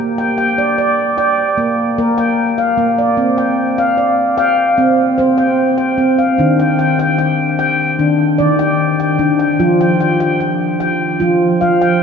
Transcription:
0.00 0.38 A#3 medium
0.00 0.17 G5 medium
0.18 0.37 G5 medium
0.38 0.99 G5 medium
0.58 0.77 D5 medium
0.78 1.17 D5 medium
1.18 1.58 D5 medium
1.18 1.79 G5 medium
1.58 1.97 A#3 medium
1.98 2.64 A#3 medium
1.98 2.59 A#4 medium
2.18 2.58 G5 medium
2.58 3.18 F5 medium
2.78 3.18 A#3 medium
2.98 3.39 D5 medium
3.17 3.58 C4 medium
3.38 3.98 G5 medium
3.78 4.19 F5 medium
3.97 4.59 D5 medium
4.38 4.78 F5 medium
4.38 4.99 G5 medium
4.78 5.18 C4 medium
5.18 5.85 C4 medium
5.18 5.79 C5 medium
5.38 5.40 G5 medium
5.78 6.38 G5 medium
5.98 6.38 C4 medium
6.19 6.59 F5 medium
6.38 7.71 D#3 medium
6.38 6.79 D4 medium
6.59 6.78 G5 medium
6.79 6.98 G5 medium
6.99 7.17 G5 medium
7.18 7.58 G5 medium
7.59 7.61 G5 medium
7.99 8.32 D#3 medium
7.99 8.39 D4 medium
8.38 9.06 D#3 medium
8.38 8.99 D5 medium
8.59 8.61 G5 medium
9.00 9.38 G5 medium
9.19 9.52 D#3 medium
9.19 9.60 D4 medium
9.39 9.80 G5 medium
9.60 10.92 F3 medium
9.60 10.00 F4 medium
9.81 9.99 G5 medium
10.01 10.19 G5 medium
10.20 10.39 G5 medium
10.40 10.79 G5 medium
10.80 10.82 G5 medium
11.20 11.54 F3 medium
11.20 11.61 F4 medium
11.61 12.03 F3 medium
11.61 12.03 F5 medium
11.81 11.83 G5 medium

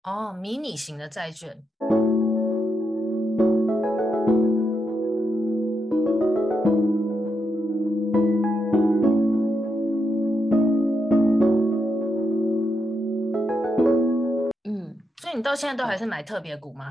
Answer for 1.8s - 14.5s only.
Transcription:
1.80 1.92 G#4 medium
1.80 1.92 B4 medium
1.80 1.90 C#5 medium
1.80 1.93 E5 medium
1.80 1.93 G#5 medium
1.80 2.04 A5 medium
1.90 2.67 A3 medium
1.90 2.67 E4 medium
1.90 2.67 F#4 medium
1.90 2.67 C#5 medium
3.38 3.77 A3 medium
3.38 3.77 E4 medium
3.38 3.77 F#4 medium
3.38 3.69 C#5 medium
3.68 3.83 G#4 medium
3.68 3.83 E5 medium
3.83 3.98 B4 medium
3.83 3.98 G#5 medium
3.98 4.13 A4 medium
3.98 4.13 F#5 medium
4.13 4.42 G#4 medium
4.13 4.42 E5 medium
4.27 5.04 A3 medium
4.27 5.04 E4 medium
4.27 5.04 F#4 medium
4.27 5.05 B4 medium
5.91 6.06 D#4 soft
5.91 6.06 B4 medium
6.06 6.21 E4 medium
6.06 6.20 C#5 medium
6.21 6.36 F#4 medium
6.21 6.35 D#5 medium
6.36 6.50 G#4 medium
6.36 6.50 E5 medium
6.51 6.79 A4 medium
6.51 6.79 F#5 medium
6.65 7.42 G#3 medium
6.65 7.42 D#4 medium
6.65 7.42 E4 medium
6.65 7.42 B4 medium
8.14 8.52 G#3 medium
8.14 8.52 D#4 medium
8.14 8.53 E4 medium
8.14 8.53 B4 medium
8.14 8.42 B5 medium
8.44 8.72 G#5 medium
8.73 8.92 G#3 medium
8.73 8.93 D#4 medium
8.73 8.93 E4 medium
8.73 8.93 F#4 medium
8.73 9.01 F#5 medium
9.02 9.79 A3 medium
9.02 9.79 C#4 medium
9.02 9.80 E4 medium
9.02 9.80 C#5 medium
10.51 10.90 A3 medium
10.51 10.90 C#4 medium
10.51 10.90 E4 medium
10.51 10.90 D#5 medium
11.11 11.30 A3 medium
11.11 11.30 C#4 medium
11.11 11.31 E4 medium
11.11 11.31 D#5 medium
11.40 12.17 A3 medium
11.40 12.17 E4 medium
11.40 12.17 F#4 medium
11.40 12.18 C#5 medium
13.34 13.49 G#4 medium
13.34 13.48 E5 medium
13.49 13.63 B4 medium
13.49 13.63 G#5 medium
13.64 13.92 A4 medium
13.64 13.92 F#5 medium
13.78 14.51 B3 medium
13.78 14.51 E4 medium
13.78 14.51 G#4 medium
13.78 13.85 B4 medium
13.86 14.51 C#5 medium

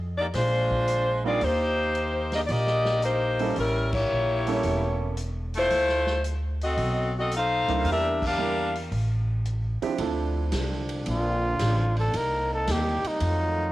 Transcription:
0.00 0.30 F2 medium
0.18 0.26 A#3 medium
0.18 0.26 D#4 medium
0.18 0.25 G4 medium
0.18 0.25 D5 medium
0.34 1.37 A#1 loud
0.34 1.22 G#3 medium
0.34 1.22 D4 medium
0.34 1.22 F4 medium
0.34 1.21 C5 loud
0.34 snare soft
0.34 open hi-hat medium
0.71 kick medium
0.88 closed hi-hat medium
1.24 1.39 G3 medium
1.24 1.40 A#3 medium
1.24 1.42 C4 medium
1.24 1.40 D4 medium
1.24 1.40 D#4 medium
1.24 1.40 F4 medium
1.24 1.42 F4 medium
1.24 1.42 G#4 medium
1.24 1.42 D5 medium
1.41 2.45 D#2 medium
1.41 2.33 A#3 medium
1.41 2.32 D#4 medium
1.41 2.32 G4 medium
1.41 2.33 C5 loud
1.41 open hi-hat soft
1.95 closed hi-hat medium
2.32 2.39 A#3 medium
2.32 2.39 D4 medium
2.32 2.39 G4 medium
2.32 2.39 D#5 medium
2.32 snare soft
2.32 open hi-hat soft
2.46 3.52 A#1 medium
2.46 2.50 D5 medium
2.46 open hi-hat soft
2.51 3.03 A#3 medium
2.51 3.03 G4 medium
2.51 3.03 D5 medium
2.51 3.03 D#5 loud
2.67 snare soft
2.85 snare soft
3.02 3.53 A#3 medium
3.02 3.53 D#4 medium
3.02 3.53 G4 medium
3.02 3.53 C5 medium
3.02 closed hi-hat medium
3.39 3.55 G3 medium
3.39 3.55 A#3 medium
3.39 3.55 C#4 medium
3.39 3.55 E4 medium
3.39 3.55 A4 medium
3.39 open hi-hat soft
3.56 4.06 A1 medium
3.56 3.94 G3 medium
3.56 3.94 C#4 medium
3.56 3.93 E4 medium
3.56 3.94 A#4 medium
3.56 open hi-hat soft
3.93 5.13 A#3 medium
3.93 5.13 E4 medium
3.93 5.14 G4 medium
3.93 5.13 C#5 medium
3.93 kick medium
3.93 crash medium
4.11 4.60 A#1 medium
4.47 5.14 G3 medium
4.47 5.14 A#3 medium
4.47 5.14 C#4 medium
4.47 5.14 E4 medium
4.47 5.14 A4 medium
4.47 open hi-hat soft
4.63 5.67 E1 medium
4.63 open hi-hat soft
5.17 closed hi-hat medium
5.54 6.21 A3 loud
5.54 6.21 E4 loud
5.54 6.21 F4 loud
5.54 6.22 C5 loud
5.54 open hi-hat soft
5.70 6.74 D2 medium
5.70 open hi-hat soft
5.89 snare soft
6.07 snare soft
6.24 closed hi-hat medium
6.61 7.12 C4 medium
6.61 7.12 F#4 medium
6.61 7.12 A4 medium
6.61 7.12 D#5 medium
6.61 open hi-hat soft
6.77 7.64 B1 loud
6.77 open hi-hat soft
7.19 7.32 C4 medium
7.19 7.32 F#4 medium
7.19 7.32 A4 medium
7.19 7.32 D#5 loud
7.31 closed hi-hat medium
7.36 7.87 D#4 medium
7.36 7.87 A4 medium
7.36 7.87 C5 medium
7.36 7.87 F5 loud
7.68 7.83 C#2 medium
7.68 8.35 G3 medium
7.68 8.35 A#3 medium
7.68 8.35 D4 medium
7.68 8.35 E4 medium
7.68 8.35 A#4 medium
7.68 open hi-hat soft
7.84 8.87 E2 medium
7.84 open hi-hat soft
7.90 8.22 D4 medium
7.90 8.22 G4 medium
7.90 8.22 A#4 medium
7.90 8.22 E5 medium
8.22 kick medium
8.22 crash medium
8.26 8.78 D4 medium
8.26 8.78 G4 medium
8.26 8.78 A#4 medium
8.26 8.78 F5 medium
8.38 8.71 G3 medium
8.38 8.71 A#3 soft
8.38 8.71 D4 soft
8.38 8.71 E4 soft
8.38 8.72 A#4 medium
8.75 open hi-hat soft
8.91 9.78 A1 medium
8.91 open hi-hat soft
9.45 closed hi-hat medium
9.82 9.97 F3 medium
9.82 9.97 C4 medium
9.82 9.97 D4 medium
9.82 9.97 E4 medium
9.82 9.98 G4 medium
9.82 muted upright bass stroke soft
9.82 open hi-hat soft
9.98 10.51 D2 medium
9.98 12.11 D3 medium
9.98 12.11 F3 medium
9.98 10.82 F3 medium
9.98 12.11 C4 medium
9.98 10.83 C4 soft
9.98 12.11 D4 medium
9.98 10.83 D4 medium
9.98 10.83 E4 soft
9.98 10.83 A4 medium
9.98 ride medium
10.52 11.05 C2 medium
10.52 snare medium
10.52 hi-hat pedal medium
10.52 ride medium
10.89 ride soft
11.06 11.58 A#1 medium
11.06 11.94 F4 medium
11.06 ride medium
11.59 12.12 A1 loud
11.59 snare medium
11.59 hi-hat pedal medium
11.59 ride medium
11.96 12.18 A4 medium
11.96 ride soft
12.13 12.66 C2 medium
12.13 13.20 C3 medium
12.13 13.20 G3 medium
12.13 13.20 A#3 medium
12.13 13.20 D#4 medium
12.13 12.52 A#4 medium
12.13 ride medium
12.53 12.73 A4 medium
12.67 13.02 D#2 medium
12.67 snare medium
12.67 hi-hat pedal medium
12.67 ride medium
12.71 13.09 G4 medium
13.04 13.71 D#4 medium
13.04 muted upright bass stroke soft
13.04 ride soft
13.20 13.71 F2 medium
13.20 13.71 D#3 medium
13.20 13.71 F#3 medium
13.20 13.71 A3 medium
13.20 13.71 F4 medium
13.20 ride medium

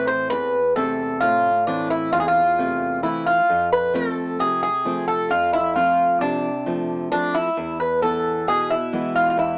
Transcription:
0.00 0.29 A2 medium
0.00 0.59 E3 soft
0.00 0.59 A3 soft
0.00 0.59 C4 soft
0.07 0.29 C5 medium
0.30 1.19 E2 medium
0.30 0.73 B4 medium
0.76 1.49 C3 soft
0.76 1.49 A3 soft
0.76 1.50 C4 medium
0.76 1.18 A4 medium
1.20 2.10 A2 medium
1.20 1.63 F4 medium
1.67 2.40 E3 soft
1.67 2.40 A3 soft
1.67 2.41 C4 soft
1.67 1.90 D4 medium
1.90 2.11 E4 medium
2.12 3.01 E2 medium
2.12 2.19 F4 medium
2.20 2.27 G#4 medium
2.28 3.00 F4 medium
2.58 3.31 C3 soft
2.58 3.02 A3 soft
2.58 3.03 C4 soft
3.03 3.40 E3 soft
3.03 3.40 A3 soft
3.03 3.40 C4 soft
3.03 3.26 E4 medium
3.26 3.69 F4 medium
3.49 4.37 F2 medium
3.73 3.93 B4 medium
3.94 4.67 F3 soft
3.94 4.67 A3 soft
3.94 4.67 C4 soft
3.94 4.37 A4 medium
4.39 5.27 C3 medium
4.39 4.61 G#4 medium
4.63 5.07 G#4 medium
4.85 5.58 F3 soft
4.85 5.58 A3 soft
4.85 5.58 C4 soft
5.08 5.29 A4 medium
5.30 6.18 F2 medium
5.30 5.52 F4 medium
5.53 5.74 E4 medium
5.75 6.48 F3 soft
5.75 6.48 A3 soft
5.75 6.49 C4 soft
5.75 6.18 F4 medium
6.21 7.09 C3 medium
6.21 7.11 D4 medium
6.66 7.10 F3 soft
6.66 7.11 A3 soft
6.66 7.11 C4 soft
7.12 7.48 F3 soft
7.12 7.48 A3 soft
7.12 7.48 C4 soft
7.12 7.35 D4 medium
7.35 7.77 E4 medium
7.57 8.45 E2 medium
7.80 8.01 B4 medium
8.02 8.74 E3 soft
8.02 8.75 B3 soft
8.02 8.48 A4 medium
8.47 9.35 B2 medium
8.47 8.71 G#4 medium
8.70 9.15 E4 medium
8.93 9.57 E3 soft
8.93 9.57 G#3 soft
8.93 9.57 B3 soft
9.15 9.29 F4 medium
9.30 9.37 F4 soft
9.37 9.57 E2 medium
9.37 9.57 E4 medium

